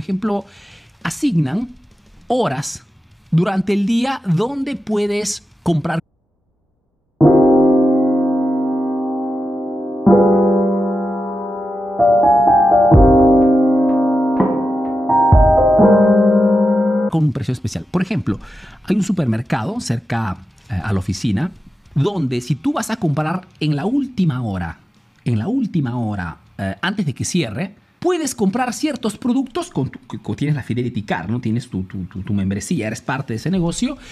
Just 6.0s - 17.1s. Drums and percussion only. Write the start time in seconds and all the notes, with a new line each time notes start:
12.94 kick, closed hi-hat
13.42 closed hi-hat
13.89 closed hi-hat
14.37 cross-stick, closed hi-hat
14.85 closed hi-hat
15.32 kick, closed hi-hat